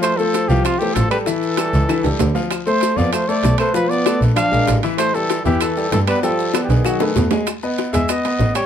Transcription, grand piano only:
\new Staff \with { instrumentName = "Grand piano" } { \time 4/4 \key a \minor \tempo 4 = 194 <f f' f''>8 <a a' c''>4 <f f' f''>4 <a a' c''>4 <g g' a'>8 | <e e' e''>4 <g g' a'>4 <e e' e''>8 <g g' a'>4 <f f' f''>8~ | <f f' f''>8 <a a' c''>4 <f f' f''>4 <a a' c''>4 <a a' b'>8 | <f f' f''>4 <a a' b'>4 <f f' f''>8 <aes aes' bes'>4 <e e' e''>8~ |
<e e' e''>8 <g g' a'>4 <e e' e''>4 <g g' a'>4 <b b' d''>8 | <g g' g''>4 <b b' d''>4 <fis fis' fis''>8 <a a' b'>4 <gis gis' gis''>8 | \key e \major r8 <b b' dis''>4 <gis gis' gis''>8 <b b' dis''>8 <b b' dis''>4 <g g' g''>8 | }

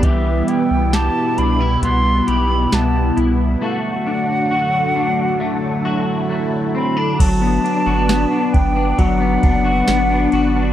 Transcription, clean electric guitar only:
\new Staff \with { instrumentName = "Clean electric guitar" } { \time 4/4 \key g \major \tempo 4 = 67 <e g'>8 e'8 g'8 d'16 e'16 b8 g'8 b8 e'8 | <a fis'>8 d'8 fis'8 d'8 a8 fis'8 a8 c'16 d'16 | fis16 b16 d'16 fis'16 b16 d'8 d'16 fis16 b16 d'16 fis'16 b16 d'16 fis'16 d'16 | }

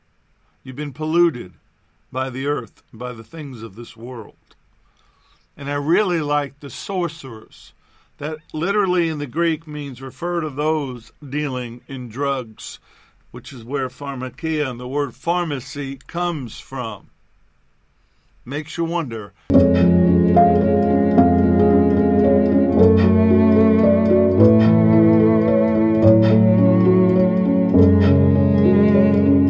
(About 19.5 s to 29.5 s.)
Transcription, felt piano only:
\new Staff \with { instrumentName = "Felt piano" } { \time 4/4 \key fis \minor \tempo 4 = 74 << { cis''4 eis''4 eis''8 gis'4. | a'2 b'2 | cis''2 a'4. r8 | } \\ { \tuplet 3/2 { eis,8 eis8 cis'8 gis'8 cis''8 cis'8 eis,8 eis8 cis'8 gis'8 cis''8 cis'8 } | \tuplet 3/2 { fis,8 fis8 fis'8 a'8 d''8 fis'8 a,8 e8 e'8 a'8 cis''8 e'8 } | \tuplet 3/2 { a,8 a8 cis'8 fis'8 cis''8 cis'8 fis,8 cis8 cis'8 fis'8 cis''8 cis'8 } | } >> }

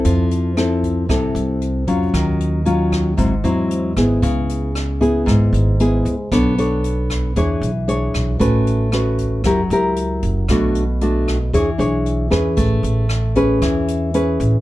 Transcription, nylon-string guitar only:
\new Staff \with { instrumentName = "Nylon-string guitar" } { \time 4/4 \key a \major \tempo 4 = 115 << { <c' e' a'>4 <c' e' a'>4 <c' e' a'>4. <fis cis' f'>8~ | <fis cis' f'>4 <fis cis' eis'>4 <fis bis e'>8 <fis bis e'>4 <b e' gis'>8~ | <b e' gis'>4 r8 <b e' gis'>4. <b e' gis'>8 r8 | <d' a' cis''>8 <d' a' cis''>4. <d' gis' cis''>8 r8 <d' gis' cis''>4 |
<cis' fis' b'>4 <cis' fis' b'>4 <e' g' ais'>8 <e' g' ais'>4. | <a d' fis'>8 r8 <a d' fis'>8 r8 <d' gis' cis''>8 <d' gis' cis''>4 <cis' gis' b'>8~ | <cis' gis' b'>4 r8 <cis' gis' b'>4. <cis' gis' b'>4 | } \\ { f2 c2 | dis2 gis,2 | cis2 gis,2 | b2 e2 |
a2 fis2 | b,2 e2 | a2 e2 | } >> }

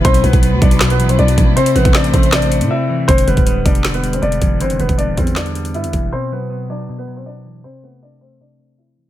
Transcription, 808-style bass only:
\new Staff \with { instrumentName = "808-style bass" } { \clef bass \time 4/4 \key e \minor \tempo 4 = 158 b,,8 b,,16 b,,8 d,16 b,,4 a,,16 b,,16 b,,8 a,,8 | r8 a,,16 a,,8. a,,4~ a,,16 a,16 r4 | e,,8 e,,16 d,,8. e,,4. e,,8 e,,8 | g,,16 e,,16 e,,16 e,,8 d,,16 e,4. g,16 e,16 e,,8 |
r1 | r1 | }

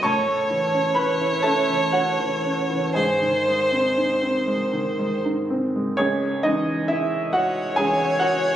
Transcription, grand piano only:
<<
  \new Staff \with { instrumentName = "Grand piano" } { \time 6/8 \key cis \minor \tempo 4. = 41 <cis'' a'' cis'''>4 <b' b''>8 <a' e'' a''>8 <fis' cis'' fis''>4 | <gis' dis'' gis''>4. r4. | <cis' gis' cis''>8 <dis' dis''>8 <e' e''>8 <fis' fis''>8 <gis' gis''>8 <fis' fis''>8 | }
  \new Staff \with { instrumentName = "Grand piano" } { \clef bass \time 6/8 \key cis \minor a,16 a16 e16 cis'16 e16 e'16 cis'16 e16 cis'16 e16 cis'16 e16 | gis,16 dis16 gis16 bis16 dis'16 bis16 gis16 dis16 gis16 dis'16 bis16 gis16 | cis,8 <e gis cis'>4. <e gis cis'>4 | }
>>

